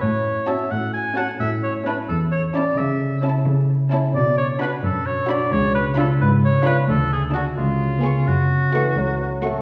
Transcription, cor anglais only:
\new Staff \with { instrumentName = "Cor anglais" } { \time 6/8 \key fis \minor \tempo 4. = 87 cis''4 e''8 fis''8 gis''8 fis''8 | e''8 cis''8 b'8 a'8 cis''8 d''8 | e''4 r2 | d''8 cis''8 b'8 a'8 cis''8 d''8 |
cis''8 b'8 a'8 b'8 cis''8 b'8 | a'8 gis'8 fis'8 eis'4. | fis'2~ fis'8 r8 | }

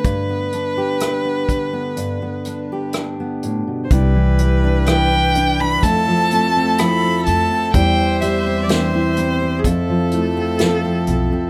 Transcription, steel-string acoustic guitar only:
\new Staff \with { instrumentName = "Steel-string acoustic guitar" } { \time 4/4 \key c \major \tempo 4 = 63 << { r16 b16 d'16 g'16 d'16 b8 b8 b16 d'16 g'16 d'16 b8. | e'8 g16 d'8 d'16 e'16 d'16 e'8 a16 c'8 c'16 e'16 c'16 | e'8 g16 c'8 c'16 e'16 c'16 e'8 a16 c'8 c'16 e'16 c'16 | } \\ { <g, d>4. d8 g,4. a,16 b,16 | c16 e8. e4 f,16 f8. f4 | e,16 e8. e4 f,16 f8. f4 | } >> }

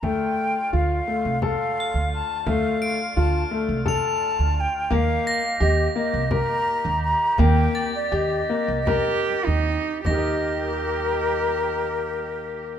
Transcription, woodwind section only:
\new Staff \with { instrumentName = "Woodwind section" } { \time 7/8 \key ees \lydian \tempo 4 = 85 << { <d f'>2.~ <d f'>8~ | <d f'>2.~ <d f'>8 | <ees g'>2.~ <ees g'>8~ | <ees g'>2.~ <ees g'>8 |
<ees bes g'>2.~ <ees bes g'>8 | } \\ { a2.~ a8~ | a2.~ a8 | bes2.~ bes8 | c'2.~ c'8 |
r2. r8 | } >> }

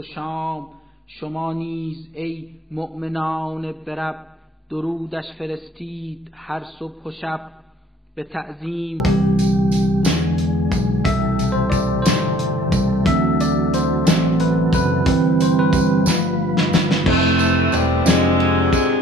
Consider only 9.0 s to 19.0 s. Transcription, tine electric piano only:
<<
  \new Staff \with { instrumentName = "Tine electric piano" } { \time 6/8 \key c \major \tempo 4. = 60 g'8 r2 r8 | e''8. c''16 d''8 c''4 r8 | e''8 d''8 c''4 b'8 b'8~ | b'8 c''16 b'4. r8. |
<a c' e' a' c''>4. <c' d' f' aes' d''>4. | }
  \new Staff \with { instrumentName = "Tine electric piano" } { \clef bass \time 6/8 \key c \major <d e b>8 r4 <d gis b>4. | <b, c g>2. | <e fis c'>4. <e fis c'>8 r4 | <e g c'>4. <f a b>4. |
r2. | }
>>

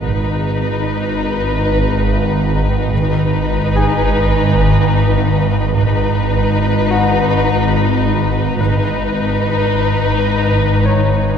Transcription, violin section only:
\new Staff \with { instrumentName = "Violin section" } { \time 5/4 \key gis \minor \tempo 4 = 106 <dis' b'>1~ <dis' b'>4 | <dis' b'>1~ <dis' b'>4 | <dis' b'>1~ <dis' b'>4 | <dis' b'>1~ <dis' b'>4 | }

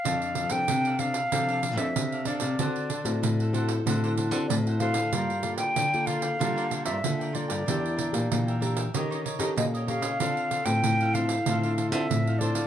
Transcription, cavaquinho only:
\new Staff \with { instrumentName = "Cavaquinho" } { \time 4/4 \key f \major \tempo 4 = 94 <d' a' d'' f''>8 <d' a' d'' f''>8. <a' d'' f''>16 <d' a' d'' f''>16 <a' d'' f''>16 <d' a' d'' f''>16 <d' a' d'' f''>16 <d' a' d'' f''>16 <d' a' d'' f''>16 r16 <a' d'' f''>16 <d' a' d'' f''>16 <a' d'' f''>16 | <d' a' c'' fis''>8 <d' a' c'' fis''>8. <a' c'' fis''>16 <d' a' c'' fis''>16 <a' c'' fis''>16 <d' a' c'' fis''>16 <d' a' c'' fis''>16 <d' a' c'' fis''>16 <d' a' c'' fis''>16 r16 <a' c'' fis''>16 <d' a' c'' fis''>16 <a' c'' fis''>16 | <f' bes' d'' g''>8 <f' bes' d'' g''>8. <bes' d'' g''>16 <f' bes' d'' g''>16 <bes' d'' g''>16 <f' bes' d'' g''>16 <f' bes' d'' g''>16 <f' bes' d'' g''>16 <f' bes' d'' g''>16 r16 <bes' d'' g''>16 <f' bes' d'' g''>16 <bes' d'' g''>16 | <d' bes' e'' g''>8 <d' bes' e'' g''>8. <bes' e'' g''>16 <d' bes' e'' g''>16 <bes' e'' g''>16 <ees' g' des'' ees''>16 <ees' g' des'' ees''>16 <ees' g' des'' ees''>16 <ees' g' des'' ees''>16 r16 <g' des'' ees''>16 <ees' g' des'' ees''>16 <g' des'' ees''>16 |
<d' a' c'' f''>8 <d' a' c'' f''>8. <a' c'' f''>16 <d' a' c'' f''>16 <a' c'' f''>16 <d' a' c'' f''>16 <d' a' c'' f''>16 <d' a' c'' f''>16 <d' a' c'' f''>16 r16 <a' c'' f''>16 <d' a' c'' f''>16 <a' c'' f''>16 | }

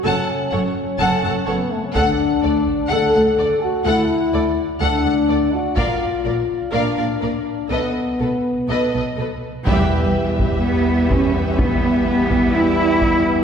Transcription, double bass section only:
\new Staff \with { instrumentName = "Double bass section" } { \clef bass \time 4/4 \key b \phrygian \tempo 4 = 125 fis,,8 r8 fis,,8 r8 fis,,8 fis,,8 fis,,8 r8 | d,8 r8 d,8 r8 d,8 d,8 d,8 r8 | d,8 r8 d,8 r8 d,8 d,8 d,8 r8 | bes,,8 r8 bes,,8 r8 bes,,8 bes,,8 bes,,8 r8 |
b,,8 r8 b,,8 r8 b,,8 b,,8 b,,8 r8 | \key e \minor e,1~ | e,1 | }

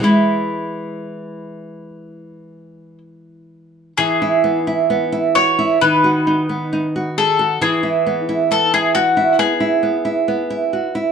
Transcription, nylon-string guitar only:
\new Staff \with { instrumentName = "Nylon-string guitar" } { \time 4/4 \key e \major \tempo 4 = 66 <e gis e'>1 | e16 e'16 b16 e'16 b16 e'16 fis'16 e'16 dis16 fis'16 dis'16 b16 dis'16 fis'16 gis'16 fis'16 | e16 e'16 b16 e'16 b16 e'16 fis'16 e'16 b16 e'16 b16 e'16 b16 e'16 fis'16 e'16 | }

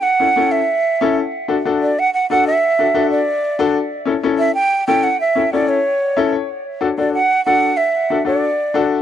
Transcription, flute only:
\new Staff \with { instrumentName = "Flute" } { \time 4/4 \key d \major \tempo 4 = 186 fis''4. e''2 r8 | r4. d''8 fis''8 fis''8 fis''8 e''8~ | e''4. d''2 r8 | r4. e''8 g''4 g''8 fis''8 |
e''4 d''8 cis''2 r8 | r4. d''8 fis''4 fis''4 | e''4. d''2 r8 | }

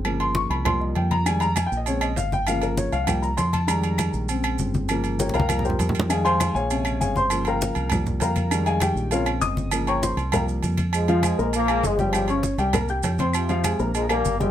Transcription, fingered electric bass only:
\new Staff \with { instrumentName = "Fingered electric bass" } { \clef bass \time 4/4 \key f \minor \tempo 4 = 199 g,,4. c,4. f,4~ | f,4. bes,,4. g,,4~ | g,,4. c,4. f,4~ | f,4. bes,,4. g,,4~ |
g,,4. c,4. f,4~ | f,4. bes,,4. g,,4~ | g,,4. c,4. f,4~ | f,4. bes,,4. g,,4~ |
g,,4. c,4. f,4~ | f,4. bes,,4. g,,4~ | g,,4. c,4. f,4~ | f,4. bes,,4. g,,4 | }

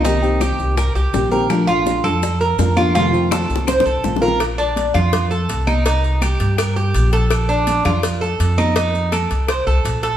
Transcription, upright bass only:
\new Staff \with { instrumentName = "Upright bass" } { \clef bass \time 4/4 \key bes \major \tempo 4 = 165 c,4. c,4 c,8 bes,,4~ | bes,,4. f,4. f,4~ | f,4. c,4 c,8 bes,,4~ | bes,,4. f,4. c,4~ |
c,4. g,4. bes,,4~ | bes,,4. f,4. f,4~ | f,4. c,4 c,8 bes,,4 | }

